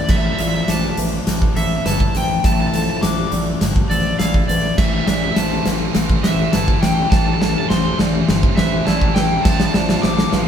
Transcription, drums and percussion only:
0.09 kick, snare, crash
0.39 closed hi-hat
0.68 snare, closed hi-hat
0.97 closed hi-hat
1.27 snare, closed hi-hat
1.42 kick
1.56 closed hi-hat
1.86 snare, closed hi-hat
2.00 kick
2.15 closed hi-hat
2.44 kick, snare, closed hi-hat
2.74 closed hi-hat
3.03 snare, closed hi-hat
3.32 closed hi-hat
3.61 snare, closed hi-hat
3.76 kick
3.91 closed hi-hat
4.20 snare, closed hi-hat
4.34 kick
4.49 closed hi-hat
4.78 kick, snare, crash
5.08 snare, closed hi-hat
5.36 snare, closed hi-hat
5.66 snare, closed hi-hat
5.95 snare, closed hi-hat
6.10 kick
6.24 snare, closed hi-hat
6.53 snare, closed hi-hat
6.68 kick
6.83 snare, closed hi-hat
7.12 kick, snare
7.42 snare
7.70 snare
7.99 snare
8.29 snare
8.43 kick
8.57 snare
8.87 snare
9.01 kick
9.16 snare
9.45 kick, snare, crash
9.60 snare
9.74 snare
9.89 snare
10.03 snare
10.19 snare
10.33 snare

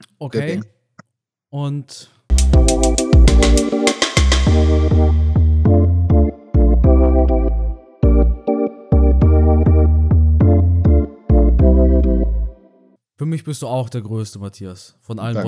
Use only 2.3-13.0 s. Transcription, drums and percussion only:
2.38 closed hi-hat
2.53 kick
2.68 closed hi-hat
2.83 closed hi-hat
2.98 closed hi-hat
3.13 kick
3.28 kick, snare, closed hi-hat
3.43 snare, closed hi-hat
3.57 closed hi-hat
3.87 snare, closed hi-hat
4.02 snare
4.17 snare, closed hi-hat
4.32 snare

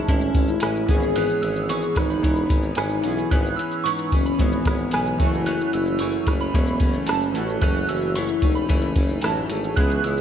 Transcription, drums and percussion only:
0.08 kick, closed hi-hat, tambourine, shaker
0.20 shaker
0.34 kick, closed hi-hat, tambourine, shaker
0.48 shaker
0.60 cross-stick, closed hi-hat, tambourine, shaker
0.75 shaker
0.89 kick, closed hi-hat, tambourine, shaker
1.02 shaker
1.16 closed hi-hat, tambourine, shaker
1.30 shaker
1.43 closed hi-hat, shaker
1.55 shaker
1.69 closed hi-hat, tambourine, shaker
1.82 shaker
1.96 kick, cross-stick, closed hi-hat, tambourine, shaker
2.10 shaker
2.24 kick, closed hi-hat, shaker
2.36 shaker
2.50 kick, closed hi-hat, tambourine, shaker
2.63 shaker
2.75 cross-stick, closed hi-hat, tambourine, shaker
2.90 shaker
3.04 closed hi-hat, tambourine, shaker
3.18 shaker
3.31 kick, closed hi-hat, tambourine, shaker
3.46 shaker
3.59 closed hi-hat, shaker
3.72 shaker
3.85 closed hi-hat, tambourine, shaker
3.98 shaker
4.11 kick, closed hi-hat, tambourine, shaker
4.26 shaker
4.39 kick, closed hi-hat, tambourine, shaker
4.52 shaker
4.65 kick, cross-stick, closed hi-hat, tambourine, shaker
4.78 shaker
4.91 cross-stick, closed hi-hat, tambourine, shaker
5.06 shaker
5.20 kick, closed hi-hat, tambourine, shaker
5.33 shaker
5.46 closed hi-hat, tambourine, shaker
5.60 shaker
5.73 closed hi-hat, shaker
5.86 shaker
5.99 closed hi-hat, tambourine, shaker
6.12 shaker
6.27 kick, cross-stick, closed hi-hat, tambourine, shaker
6.40 shaker
6.54 kick, closed hi-hat, tambourine, shaker
6.67 shaker
6.80 kick, closed hi-hat, tambourine, shaker
6.93 shaker
7.07 cross-stick, closed hi-hat, tambourine, shaker
7.21 shaker
7.35 closed hi-hat, tambourine, shaker
7.49 shaker
7.62 kick, closed hi-hat, tambourine, shaker
7.76 shaker
7.89 closed hi-hat, shaker
8.01 shaker
8.15 closed hi-hat, tambourine, shaker
8.28 shaker
8.42 kick, closed hi-hat, tambourine, shaker
8.55 shaker
8.69 kick, closed hi-hat, shaker
8.81 shaker
8.96 kick, closed hi-hat, tambourine, shaker
9.09 shaker
9.21 cross-stick, closed hi-hat, tambourine, shaker
9.36 shaker
9.50 closed hi-hat, tambourine, shaker
9.64 shaker
9.77 kick, closed hi-hat, tambourine, shaker
9.91 shaker
10.04 closed hi-hat, shaker
10.17 shaker

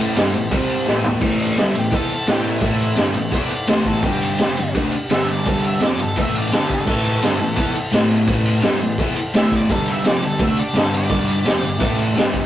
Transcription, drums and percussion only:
0.16 snare, ride
0.34 ride
0.51 kick, ride
0.69 ride
0.87 snare
1.04 floor tom
1.21 kick, crash
1.39 ride
1.57 snare, ride
1.75 ride
1.91 kick, ride
2.09 ride
2.26 snare, ride
2.44 ride
2.60 kick, ride
2.78 ride
2.96 snare, ride
3.14 ride
3.32 kick, ride
3.50 ride
3.67 snare, ride
3.85 kick, ride
4.02 kick, ride
4.21 ride
4.38 snare, ride
4.57 ride
4.75 kick, ride
4.92 ride
5.10 snare, ride
5.28 ride
5.45 kick, ride
5.64 ride
5.80 snare, ride
5.99 ride
6.16 kick, ride
6.35 ride
6.52 snare, ride
6.70 kick, ride
6.87 kick, crash
7.04 ride
7.22 snare, ride
7.39 ride
7.56 kick, ride
7.75 ride
7.92 snare, ride
8.11 ride
8.28 kick, ride
8.45 ride
8.62 snare, ride
8.80 ride
8.98 kick, ride
9.16 ride
9.34 snare, ride
9.52 kick, ride
9.69 kick, ride
9.88 ride
10.04 snare, ride
10.22 ride
10.39 kick, ride
10.57 ride
10.75 snare, ride
10.94 ride
11.09 kick, ride
11.28 ride
11.45 snare, ride
11.63 ride
11.80 kick, ride
11.98 ride
12.17 snare, ride
12.34 kick, ride

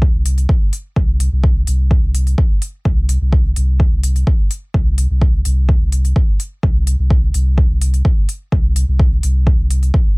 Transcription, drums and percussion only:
0.02 kick
0.26 open hi-hat
0.38 open hi-hat
0.49 kick
0.73 open hi-hat
0.96 kick
1.20 open hi-hat
1.44 kick
1.67 open hi-hat
1.91 kick
2.15 open hi-hat
2.27 open hi-hat
2.38 kick
2.62 open hi-hat
2.85 kick
3.09 open hi-hat
3.33 kick
3.56 open hi-hat
3.80 kick
4.03 open hi-hat
4.16 open hi-hat
4.27 kick
4.51 open hi-hat
4.74 kick
4.98 open hi-hat
5.22 kick
5.45 open hi-hat
5.69 kick
5.92 open hi-hat
6.05 open hi-hat
6.16 kick
6.40 open hi-hat
6.63 kick
6.87 open hi-hat
7.10 kick
7.34 open hi-hat
7.58 kick
7.81 open hi-hat
7.94 open hi-hat
8.05 kick
8.29 open hi-hat
8.52 kick
8.76 open hi-hat
8.99 kick
9.23 open hi-hat
9.47 kick
9.71 open hi-hat
9.83 open hi-hat
9.94 kick

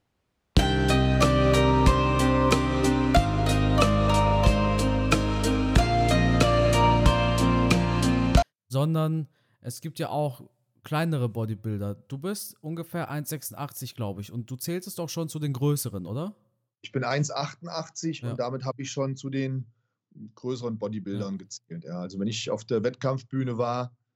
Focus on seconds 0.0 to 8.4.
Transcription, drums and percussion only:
0.57 kick, closed hi-hat
0.88 closed hi-hat
1.22 cross-stick, closed hi-hat
1.54 closed hi-hat
1.86 kick, closed hi-hat
2.19 closed hi-hat
2.52 cross-stick, closed hi-hat
2.84 closed hi-hat
3.16 kick, closed hi-hat
3.49 closed hi-hat
3.81 cross-stick, closed hi-hat
4.14 closed hi-hat
4.46 kick, closed hi-hat
4.79 closed hi-hat
5.12 cross-stick, closed hi-hat
5.44 closed hi-hat
5.75 kick, closed hi-hat
6.09 closed hi-hat
6.40 cross-stick, closed hi-hat
6.73 closed hi-hat
7.06 kick, closed hi-hat
7.38 closed hi-hat
7.71 cross-stick, closed hi-hat
8.03 closed hi-hat
8.35 kick, crash

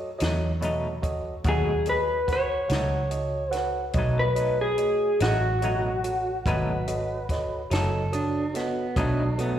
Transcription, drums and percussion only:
0.20 snare, closed hi-hat
0.62 closed hi-hat
1.03 kick, closed hi-hat
1.44 kick, closed hi-hat
1.86 closed hi-hat
2.28 kick, snare, closed hi-hat
2.69 snare, closed hi-hat
3.11 closed hi-hat
3.52 snare, closed hi-hat
3.93 kick, closed hi-hat
4.36 closed hi-hat
4.78 closed hi-hat
5.20 snare, closed hi-hat
5.62 closed hi-hat
6.04 closed hi-hat
6.46 kick, closed hi-hat
6.87 closed hi-hat
7.29 kick, snare, closed hi-hat
7.71 snare, closed hi-hat
8.13 closed hi-hat
8.55 snare, closed hi-hat
8.96 kick, closed hi-hat
9.39 closed hi-hat

